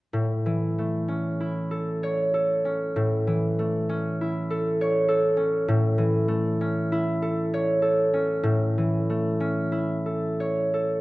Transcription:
0.13 2.95 A2 medium
0.46 3.26 E3 soft
0.78 3.58 A3 soft
1.08 2.64 C#4 soft
1.40 4.20 E4 soft
1.71 2.33 A4 soft
2.03 4.80 C#5 medium
2.34 4.49 A4 soft
2.65 3.88 C#4 soft
2.96 5.67 A2 medium
3.27 5.71 E3 soft
3.59 6.27 A3 soft
3.89 5.36 C#4 medium
4.21 6.91 E4 soft
4.50 5.07 A4 soft
4.81 7.53 C#5 medium
5.08 7.21 A4 medium
5.37 6.60 C#4 soft
5.68 8.42 A2 medium
5.98 8.76 E3 medium
6.28 9.08 A3 medium
6.61 8.12 C#4 medium
6.92 9.71 E4 medium
7.22 7.81 A4 medium
7.54 10.39 C#5 medium
7.82 10.05 A4 medium
8.14 9.39 C#4 soft
8.43 11.01 A2 medium
8.78 11.01 E3 soft
9.10 11.01 A3 soft
9.40 11.01 C#4 medium
9.72 11.01 E4 soft
10.06 10.73 A4 soft
10.40 11.01 C#5 soft
10.74 11.01 A4 soft

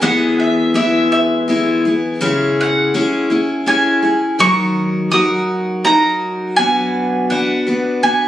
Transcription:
0.01 2.20 E3 medium
0.01 0.74 G#3 medium
0.01 0.74 B3 medium
0.01 0.76 E4 medium
0.01 0.76 G#4 loud
0.01 0.39 F#5 loud
0.40 0.73 E5 medium
0.74 1.47 G#3 medium
0.74 1.48 B3 medium
0.74 1.48 E4 medium
0.74 1.49 G#4 medium
0.74 1.11 E5 medium
1.12 1.81 E5 medium
1.48 1.84 G#3 medium
1.48 1.85 B3 medium
1.48 1.85 E4 medium
1.48 1.84 G#4 medium
1.85 2.21 B3 soft
1.85 2.21 E4 soft
1.85 2.21 G#4 soft
2.21 2.94 C#3 medium
2.21 2.93 G#3 medium
2.21 2.93 C#4 medium
2.21 2.94 E4 medium
2.21 2.94 G#4 medium
2.61 3.67 F#5 medium
2.94 3.30 G#3 medium
2.94 3.31 C#4 medium
2.94 3.30 E4 medium
2.94 3.29 G#4 medium
3.30 3.66 C#4 soft
3.30 3.67 E4 soft
3.30 3.66 G#4 medium
3.66 4.03 G#3 medium
3.66 4.03 C#4 medium
3.66 4.02 E4 medium
3.66 4.01 G#4 medium
3.66 4.36 G#5 medium
4.02 4.39 C#4 soft
4.02 4.39 E4 soft
4.02 4.39 G#4 soft
4.39 5.12 D#3 medium
4.39 5.11 F#3 medium
4.39 5.11 D#4 medium
4.39 5.13 F#4 medium
4.39 5.12 A#4 medium
4.39 5.11 C#6 loud
5.11 5.83 F#3 medium
5.11 5.84 D#4 medium
5.11 5.85 F#4 medium
5.11 5.86 A#4 medium
5.11 5.84 D#6 loud
5.84 6.57 F#3 medium
5.84 6.58 D#4 medium
5.84 6.57 F#4 medium
5.84 6.58 A#4 medium
5.84 6.56 A#5 loud
6.56 7.31 B2 medium
6.56 7.31 F#3 medium
6.56 7.30 B3 medium
6.56 7.29 D4 medium
6.56 7.30 F#4 medium
6.56 7.31 B4 medium
6.56 7.26 G#5 loud
7.30 7.67 B3 medium
7.30 7.67 D4 medium
7.30 7.66 F#4 medium
7.30 7.65 B4 medium
7.30 8.03 F#5 medium
7.67 8.02 B3 soft
7.67 8.02 D4 soft
7.67 8.03 F#4 soft
7.67 8.03 B4 medium
8.03 8.27 B3 medium
8.03 8.27 D4 medium
8.03 8.27 F#4 medium
8.03 8.27 B4 medium
8.03 8.27 G#5 medium

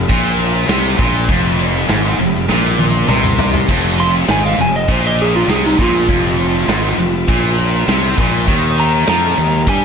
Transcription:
0.10 0.66 A#1 medium
0.10 0.68 A#2 medium
0.10 kick medium
0.10 crash medium
0.40 crash medium
0.68 0.97 C2 medium
0.68 0.97 C3 loud
0.68 snare loud
0.68 crash medium
0.98 1.27 A#1 medium
0.98 1.28 A#2 loud
0.98 kick loud
0.98 crash medium
1.28 1.85 F1 loud
1.28 1.88 F2 loud
1.28 kick loud
1.28 crash medium
1.59 crash medium
1.88 2.17 G#1 loud
1.88 2.18 G#2 loud
1.88 snare loud
1.88 crash medium
2.19 2.47 F1 medium
2.19 2.43 F2 medium
2.19 crash medium
2.34 snare soft
2.49 3.05 A#1 loud
2.49 3.08 A#2 medium
2.49 snare medium
2.78 high tom medium
3.08 3.65 C2 medium
3.08 3.68 C3 loud
3.08 mid tom medium
3.24 mid tom medium
3.38 floor tom loud
3.54 floor tom medium
3.69 4.25 F1 medium
3.69 4.28 F2 loud
3.69 kick medium
3.69 crash loud
3.69 crash medium
3.99 4.14 C6 medium
3.99 crash medium
4.28 4.57 G#1 medium
4.28 4.58 G#2 medium
4.28 4.44 G#5 loud
4.28 snare loud
4.28 crash medium
4.46 4.60 F5 medium
4.58 4.87 F1 medium
4.58 4.83 F2 medium
4.58 4.75 G#5 medium
4.58 crash medium
4.76 4.91 D#5 medium
4.88 5.45 A#1 loud
4.88 5.48 A#2 loud
4.88 5.07 C5 medium
4.88 kick loud
4.88 crash medium
5.07 5.20 D#5 medium
5.19 5.35 G#4 medium
5.19 crash medium
5.36 5.49 F4 medium
5.48 5.76 C2 medium
5.48 5.78 C3 medium
5.48 5.64 G#4 medium
5.48 snare loud
5.48 crash medium
5.66 5.80 D#4 medium
5.79 6.07 A#1 loud
5.79 6.08 A#2 medium
5.79 7.56 F4 medium
5.79 kick loud
5.79 crash medium
6.08 6.65 F1 medium
6.08 6.67 F2 loud
6.08 kick loud
6.08 crash medium
6.39 crash medium
6.68 6.96 G#1 loud
6.68 6.97 G#2 loud
6.68 snare loud
6.68 crash medium
6.98 7.26 F1 medium
6.98 7.22 F2 medium
6.98 crash medium
7.28 7.84 A#1 loud
7.28 7.87 A#2 loud
7.28 kick loud
7.28 crash medium
7.58 crash medium
7.87 8.16 C2 loud
7.87 8.17 C3 loud
7.87 snare loud
7.87 crash medium
8.18 8.46 A#1 loud
8.18 8.47 A#2 loud
8.18 kick loud
8.18 crash medium
8.48 9.04 D#2 medium
8.48 9.07 D#3 loud
8.48 kick medium
8.48 crash medium
8.78 9.08 A#5 loud
8.78 crash medium
9.07 9.36 F2 medium
9.07 9.37 F3 loud
9.07 9.66 A#5 loud
9.07 snare loud
9.07 crash medium
9.37 9.66 D#2 medium
9.37 9.61 D#3 medium
9.37 crash medium
9.52 snare soft
9.67 9.85 G2 medium
9.67 9.85 G3 medium
9.67 9.83 G#5 medium
9.67 kick loud
9.67 crash medium

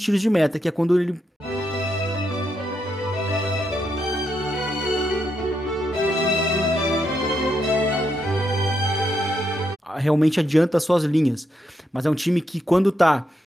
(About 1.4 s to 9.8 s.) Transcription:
1.42 3.67 G2 medium
1.42 1.57 B3 medium
1.42 1.97 G4 medium
1.42 1.56 B4 medium
1.42 2.26 E5 medium
1.42 2.25 E6 loud
1.57 1.72 D4 medium
1.57 1.72 D5 medium
1.72 1.86 B3 medium
1.72 1.86 B4 medium
1.86 2.01 D4 medium
1.86 2.01 D5 medium
2.00 2.14 B3 medium
2.00 2.08 E4 medium
2.00 2.14 B4 medium
2.15 2.29 D4 medium
2.15 2.29 D5 medium
2.30 2.44 B3 medium
2.30 2.58 F#4 medium
2.30 2.44 B4 medium
2.30 2.57 D5 medium
2.30 2.58 D6 medium
2.44 2.58 D4 medium
2.44 2.58 D5 medium
2.58 2.71 B3 medium
2.58 2.66 G4 medium
2.58 2.71 B4 medium
2.58 3.15 B4 medium
2.58 3.14 B5 medium
2.72 2.87 D4 medium
2.72 2.87 D5 medium
2.87 3.01 B3 medium
2.87 3.14 A4 medium
2.87 3.01 B4 medium
3.01 3.15 D4 medium
3.01 3.15 D5 medium
3.15 3.28 B3 medium
3.15 3.70 G4 medium
3.15 3.28 B4 medium
3.15 3.71 E5 medium
3.15 3.71 E6 loud
3.29 3.43 D4 medium
3.29 3.43 D5 medium
3.43 3.57 B3 medium
3.43 3.57 B4 medium
3.58 3.72 D4 medium
3.58 3.71 D5 medium
3.71 5.90 D2 medium
3.71 4.26 F#4 medium
3.71 3.84 F#4 medium
3.71 3.84 A4 medium
3.71 3.80 D5 medium
3.71 3.99 D6 medium
3.86 3.99 D4 medium
3.86 3.98 F#4 medium
3.97 4.12 F#4 medium
3.97 4.13 A4 medium
3.97 4.27 G5 medium
3.97 4.26 G6 loud
4.13 4.27 D4 medium
4.13 4.26 F#4 medium
4.26 4.40 F#4 medium
4.26 4.54 A4 medium
4.26 4.40 A4 medium
4.26 5.67 F#5 medium
4.26 5.66 F#6 loud
4.41 4.54 D4 medium
4.41 4.54 F#4 medium
4.54 4.67 F#4 medium
4.54 4.69 A4 medium
4.54 4.82 B4 medium
4.68 4.82 D4 medium
4.68 4.81 F#4 medium
4.81 4.94 F#4 medium
4.81 5.10 A4 medium
4.81 4.95 A4 medium
4.96 5.10 D4 medium
4.96 5.08 F#4 medium
5.09 5.22 F#4 medium
5.09 5.17 G4 medium
5.09 5.24 A4 medium
5.23 5.38 D4 medium
5.23 5.36 F#4 medium
5.38 5.51 F#4 medium
5.38 5.46 F#4 medium
5.38 5.51 A4 medium
5.52 5.66 D4 medium
5.52 5.65 F#4 medium
5.65 5.79 F#4 medium
5.65 5.93 A4 medium
5.65 5.81 A4 medium
5.80 5.94 D4 medium
5.80 5.94 F#4 medium
5.94 7.06 E2 medium
5.94 6.07 G3 medium
5.94 6.49 G4 loud
5.94 6.07 G4 medium
5.94 6.74 E5 loud
5.94 6.74 E6 loud
6.08 6.22 B3 medium
6.08 6.22 E4 medium
6.22 6.36 G3 medium
6.22 6.36 G4 medium
6.36 6.50 B3 medium
6.36 6.50 E4 medium
6.49 6.63 G3 medium
6.49 6.57 F#4 medium
6.49 6.63 G4 medium
6.63 6.78 B3 medium
6.63 6.78 E4 medium
6.77 6.92 G3 medium
6.77 7.05 E4 medium
6.77 6.92 G4 medium
6.77 7.06 D5 medium
6.77 7.06 D6 loud
6.92 7.06 B3 medium
6.92 7.06 E4 medium
7.05 8.23 D2 medium
7.05 7.19 C4 medium
7.05 7.19 F#4 medium
7.05 7.63 F#4 loud
7.05 7.64 C5 loud
7.05 7.62 C6 loud
7.21 7.35 D4 medium
7.21 7.35 A4 medium
7.35 7.49 C4 medium
7.35 7.49 F#4 medium
7.50 7.64 D4 medium
7.50 7.64 A4 medium
7.62 7.77 C4 medium
7.62 7.78 F#4 medium
7.62 8.21 A4 medium
7.62 7.92 E5 loud
7.62 7.70 E6 loud
7.79 7.94 D4 medium
7.79 7.94 A4 medium
7.92 8.08 C4 medium
7.92 8.08 F#4 medium
7.92 8.22 F#5 medium
7.92 8.00 F#6 medium
8.08 8.23 D4 medium
8.08 8.23 A4 medium
8.21 9.77 G2 medium
8.21 8.37 D4 medium
8.21 8.37 G4 medium
8.21 8.76 B4 medium
8.21 9.77 G5 medium
8.21 9.77 G6 loud
8.38 8.53 B3 medium
8.38 8.53 B4 medium
8.53 8.68 D4 medium
8.53 8.68 G4 medium
8.69 8.83 B3 medium
8.69 8.83 B4 medium
8.81 8.97 D4 medium
8.81 8.97 G4 medium
8.81 9.67 A4 medium
8.98 9.12 B3 medium
8.98 9.13 B4 medium
9.13 9.27 D4 medium
9.13 9.27 G4 medium
9.28 9.42 B3 medium
9.28 9.42 B4 medium
9.42 9.56 D4 medium
9.42 9.55 G4 medium
9.57 9.72 B3 medium
9.57 9.72 B4 medium
9.71 9.77 D4 medium
9.71 9.77 G4 medium

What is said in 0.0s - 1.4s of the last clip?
tiros de meta, que é quando ele